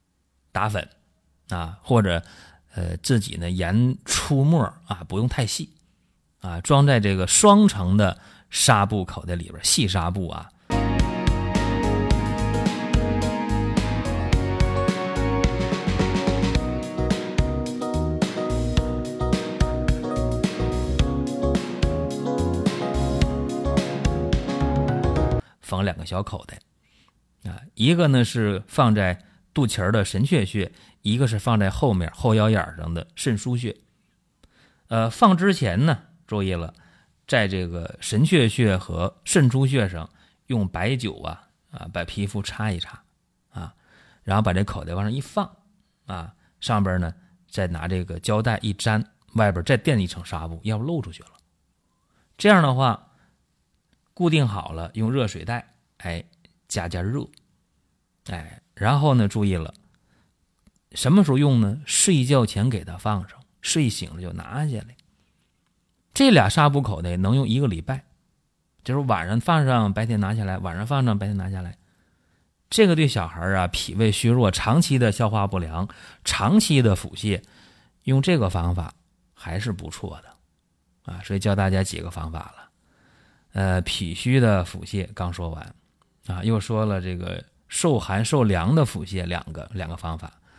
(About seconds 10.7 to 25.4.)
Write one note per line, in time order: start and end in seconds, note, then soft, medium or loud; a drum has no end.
10.70 11.04 G#1 loud
10.70 10.99 F#3 medium
10.70 10.72 A#3 medium
10.70 10.98 A#3 medium
10.70 10.72 C#4 medium
10.70 10.98 C#4 medium
10.70 10.99 C#4 soft
10.70 10.72 D#4 medium
10.70 10.98 D#4 medium
10.70 10.72 F4 loud
10.70 10.98 F4 loud
10.70 10.99 F#4 medium
10.70 11.00 A#4 loud
10.70 14.29 D#5 medium
10.70 14.29 G#5 medium
10.70 16.51 A#5 medium
10.70 12.06 C#6 medium
10.70 closed hi-hat medium
10.99 11.53 F#3 medium
10.99 11.52 F#3 medium
10.99 11.52 A#3 medium
10.99 11.52 C#4 medium
10.99 11.54 C#4 medium
10.99 11.52 D#4 medium
10.99 11.56 F#4 medium
10.99 11.52 A#4 loud
10.99 kick loud
10.99 closed hi-hat loud
11.27 11.48 F#1 loud
11.27 kick loud
11.27 closed hi-hat medium
11.54 11.76 G#1 medium
11.54 12.09 F#3 medium
11.54 11.81 F#3 medium
11.54 11.81 A#3 medium
11.54 11.81 C#4 medium
11.54 12.10 C#4 medium
11.54 11.82 D#4 medium
11.54 12.11 F#4 medium
11.54 11.82 A#4 loud
11.54 snare loud
11.54 closed hi-hat medium
11.54 tambourine medium
11.82 12.04 G1 medium
11.82 12.09 F#3 medium
11.82 12.09 A#3 medium
11.82 12.09 C#4 medium
11.82 12.09 D#4 medium
11.82 12.10 G#4 loud
11.82 closed hi-hat medium
12.10 12.31 G#1 loud
12.10 12.93 G#3 medium
12.10 12.51 G#3 medium
12.10 12.51 A#3 medium
12.10 12.51 B3 medium
12.10 12.94 D#4 loud
12.10 12.51 D#4 medium
12.10 12.92 G#4 loud
12.10 12.51 A#4 loud
12.10 kick loud
12.10 closed hi-hat loud
12.26 closed hi-hat medium
12.38 12.59 G#1 loud
12.38 closed hi-hat medium
12.53 12.91 G#3 medium
12.53 12.92 A#3 medium
12.53 12.92 B3 medium
12.53 12.92 D#4 medium
12.53 12.92 A#4 loud
12.53 closed hi-hat medium
12.66 snare loud
12.66 closed hi-hat medium
12.66 tambourine medium
12.93 13.26 F#1 loud
12.93 13.20 G#3 medium
12.93 13.20 A#3 medium
12.93 13.20 B3 medium
12.93 13.20 D#4 medium
12.93 13.21 D#4 soft
12.93 13.21 G#4 medium
12.93 13.21 A#4 loud
12.93 kick loud
12.93 closed hi-hat medium
13.21 13.75 G#3 medium
13.21 13.74 G#3 medium
13.21 13.74 A#3 medium
13.21 13.74 B3 medium
13.21 13.74 D#4 medium
13.21 13.76 D#4 medium
13.21 13.78 G#4 medium
13.21 13.75 A#4 loud
13.21 closed hi-hat loud
13.49 13.70 G#1 loud
13.49 closed hi-hat medium
13.76 13.98 G#1 loud
13.76 14.32 G#3 medium
13.76 14.33 D#4 medium
13.76 14.04 D#4 medium
13.76 14.34 G#4 medium
13.76 14.04 B4 medium
13.76 snare loud
13.76 closed hi-hat loud
13.76 tambourine medium
14.05 14.26 F1 loud
14.05 14.20 F4 medium
14.05 14.19 C#5 medium
14.05 closed hi-hat medium
14.20 14.31 F#4 medium
14.20 14.47 D#5 medium
14.32 14.54 F#1 loud
14.32 15.43 F#3 medium
14.32 14.73 C#4 medium
14.32 15.16 C#4 medium
14.32 14.73 F#4 medium
14.32 15.15 F#4 loud
14.32 14.73 A#4 loud
14.32 16.53 C#5 medium
14.32 16.53 F#5 medium
14.32 16.53 C#6 medium
14.32 kick loud
14.32 closed hi-hat loud
14.60 14.81 F#1 loud
14.60 kick medium
14.60 closed hi-hat medium
14.75 15.14 C#4 medium
14.75 15.14 F#4 medium
14.75 15.14 C#5 loud
14.88 snare loud
14.88 closed hi-hat medium
14.88 tambourine medium
15.15 15.37 G#1 medium
15.15 15.42 C#4 medium
15.15 15.44 C#4 soft
15.15 15.43 F#4 medium
15.15 15.42 F#4 medium
15.15 15.43 A#4 loud
15.15 closed hi-hat medium
15.43 15.65 A#1 loud
15.43 15.98 F#3 medium
15.43 15.96 C#4 medium
15.43 15.99 C#4 medium
15.43 15.96 F#4 medium
15.43 16.01 F#4 medium
15.43 15.97 A#4 loud
15.43 kick loud
15.43 snare medium
15.59 snare medium
15.72 muted fretless electric bass stroke soft
15.72 snare medium
15.87 15.96 F#1 loud
15.87 snare medium
15.98 16.11 F#1 loud
15.98 17.06 F#3 medium
15.98 16.25 C#4 medium
15.98 16.55 C#4 medium
15.98 16.26 F#4 medium
15.98 17.06 F#4 medium
15.98 16.26 A#4 loud
15.98 snare loud
16.15 snare medium
16.27 16.39 G#1 loud
16.27 16.53 C#4 medium
16.27 16.53 F#4 medium
16.27 16.54 A#4 medium
16.27 snare loud
16.43 16.52 A#1 medium
16.43 snare loud
16.54 16.76 B1 loud
16.54 16.95 B3 medium
16.54 16.95 D#4 medium
16.54 16.95 F#4 medium
16.54 16.95 A#4 medium
16.54 16.96 D#5 medium
16.54 kick loud
16.54 closed hi-hat medium
16.83 closed hi-hat medium
16.97 17.07 B1 medium
16.97 17.36 B3 medium
16.97 17.36 D#4 medium
16.97 17.36 F#4 medium
16.97 17.36 A#4 medium
16.97 17.36 D#5 medium
17.10 snare loud
17.10 closed hi-hat medium
17.10 tambourine medium
17.38 17.59 C#2 medium
17.38 17.78 B3 medium
17.38 17.78 D#4 medium
17.38 17.79 F#4 medium
17.38 17.79 A#4 medium
17.38 17.79 D#5 medium
17.38 kick loud
17.38 closed hi-hat medium
17.66 closed hi-hat medium
17.81 18.33 B3 medium
17.81 18.33 D#4 medium
17.81 18.33 F#4 medium
17.81 18.33 A#4 medium
17.81 18.34 D#5 medium
17.81 closed hi-hat medium
17.94 18.15 D#2 medium
17.94 closed hi-hat medium
18.22 snare loud
18.22 closed hi-hat loud
18.22 tambourine medium
18.36 18.75 B3 medium
18.36 18.75 D#4 medium
18.36 18.75 F#4 medium
18.36 18.75 A#4 medium
18.36 18.75 D#5 medium
18.49 18.70 A#1 medium
18.49 open hi-hat medium
18.77 18.98 B1 loud
18.77 19.17 B3 medium
18.77 19.17 D#4 medium
18.77 19.18 F#4 medium
18.77 19.18 A#4 medium
18.77 19.18 D#5 loud
18.77 kick loud
18.77 closed hi-hat medium
19.05 closed hi-hat medium
19.19 19.30 B1 loud
19.19 19.58 B3 medium
19.19 19.58 D#4 medium
19.19 19.58 F#4 medium
19.19 19.58 A#4 medium
19.19 19.59 D#5 loud
19.33 snare loud
19.33 closed hi-hat medium
19.33 tambourine medium
19.60 19.81 B1 medium
19.60 20.01 B3 medium
19.60 20.01 D#4 medium
19.60 20.01 F#4 medium
19.60 20.01 A#4 medium
19.60 20.01 D#5 loud
19.60 kick loud
19.60 closed hi-hat medium
19.88 kick medium
19.88 closed hi-hat medium
20.03 20.55 B3 medium
20.03 20.55 D#4 medium
20.03 20.56 F#4 medium
20.03 20.56 A#4 medium
20.03 20.10 C#5 medium
20.11 20.59 D#5 loud
20.16 20.37 A#1 loud
20.16 closed hi-hat medium
20.31 closed hi-hat medium
20.43 snare loud
20.43 closed hi-hat loud
20.43 tambourine medium
20.59 20.69 A#1 loud
20.59 20.97 B3 medium
20.59 20.97 D#4 medium
20.59 20.97 F#4 medium
20.59 20.97 A#4 medium
20.59 20.98 D#5 medium
20.72 20.83 B1 medium
20.72 open hi-hat medium
20.87 20.96 C2 medium
20.99 21.20 C#2 loud
20.99 25.12 C#3 medium
20.99 25.12 G#3 medium
20.99 21.40 B3 medium
20.99 25.40 B3 medium
20.99 21.40 C#4 medium
20.99 25.12 F4 medium
20.99 21.40 F4 medium
20.99 21.40 G#4 medium
20.99 21.40 C#5 loud
20.99 kick loud
20.99 closed hi-hat medium
21.27 closed hi-hat medium
21.42 21.52 C#2 medium
21.42 21.80 B3 medium
21.42 21.80 C#4 medium
21.42 21.80 F4 medium
21.42 21.81 G#4 medium
21.42 21.81 C#5 medium
21.55 snare loud
21.55 closed hi-hat medium
21.55 tambourine medium
21.82 22.04 D#2 loud
21.82 22.23 B3 medium
21.82 22.23 C#4 medium
21.82 22.23 F4 medium
21.82 22.23 G#4 medium
21.82 22.23 C#5 loud
21.82 kick loud
21.82 closed hi-hat medium
22.10 closed hi-hat loud
22.25 22.77 B3 medium
22.25 22.78 C#4 medium
22.25 22.78 F4 medium
22.25 22.78 G#4 medium
22.25 22.78 B4 loud
22.38 22.59 F2 medium
22.38 closed hi-hat medium
22.54 closed hi-hat soft
22.66 snare loud
22.66 closed hi-hat loud
22.66 tambourine medium
22.81 23.19 B3 medium
22.81 23.19 C#4 medium
22.81 23.19 F4 medium
22.81 23.19 G#4 medium
22.81 23.20 D#5 medium
22.94 23.15 C2 medium
22.94 open hi-hat medium
23.21 23.42 C#2 loud
23.21 23.62 B3 medium
23.21 23.62 C#4 medium
23.21 23.62 F4 medium
23.21 23.62 G#4 medium
23.21 23.62 C#5 loud
23.21 kick loud
23.21 closed hi-hat loud
23.49 closed hi-hat medium
23.64 23.74 C#2 loud
23.64 24.03 B3 medium
23.64 24.03 C#4 medium
23.64 24.03 F4 medium
23.64 24.03 G#4 medium
23.64 24.03 C#5 medium
23.77 snare loud
23.77 closed hi-hat medium
23.77 tambourine medium
24.04 24.26 D#2 loud
24.04 24.45 B3 medium
24.04 24.45 C#4 medium
24.04 24.45 F4 medium
24.04 24.45 G#4 medium
24.04 24.46 C#5 medium
24.04 kick loud
24.04 closed hi-hat medium
24.33 kick loud
24.33 snare medium
24.47 25.00 B3 medium
24.47 25.00 C#4 medium
24.47 25.00 F4 medium
24.47 25.00 G#4 medium
24.47 25.00 C#5 medium
24.47 snare medium
24.61 24.81 C#2 medium
24.61 24.86 G#5 medium
24.61 high tom medium
24.76 high tom medium
24.88 25.40 F#5 medium
24.88 mid tom medium
25.03 25.13 C#2 medium
25.03 25.14 B3 medium
25.03 25.16 C#4 medium
25.03 25.16 F4 medium
25.03 25.16 G#4 medium
25.03 25.16 C#5 medium
25.03 mid tom medium
25.16 25.28 B1 loud
25.16 25.40 A#3 medium
25.16 25.40 B3 medium
25.16 25.40 D#4 medium
25.16 25.40 F#4 medium
25.16 25.40 A#4 medium
25.16 25.40 D#5 medium
25.16 floor tom loud
25.31 25.40 A#1 medium
25.31 floor tom medium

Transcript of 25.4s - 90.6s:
缝两个小口袋。啊，一个呢是放在肚脐儿的神阙穴，一个是放在后面后腰眼上的肾腧穴。呃，放之前呢，注意了，在这个神阙穴和肾腧穴上用白酒啊啊把皮肤擦一擦啊，然后把这口袋往上一放啊，上边呢再拿这个胶带一粘，外边再垫一层纱布，要不漏出去了。这样的话，固定好了，用热水袋，哎。加加热，哎，然后呢，注意了，什么时候用呢？睡觉前给它放上，睡醒了就拿下来。这俩纱布口袋能用一个礼拜，就是晚上放上，白天拿下来；晚上放上，白天拿下来。这个对小孩啊，脾胃虚弱、长期的消化不良、长期的腹泻，用这个方法还是不错的啊。所以教大家几个方法了，呃，脾虚的腹泻刚说完。啊，又说了这个受寒受凉的腹泻两个两个方法，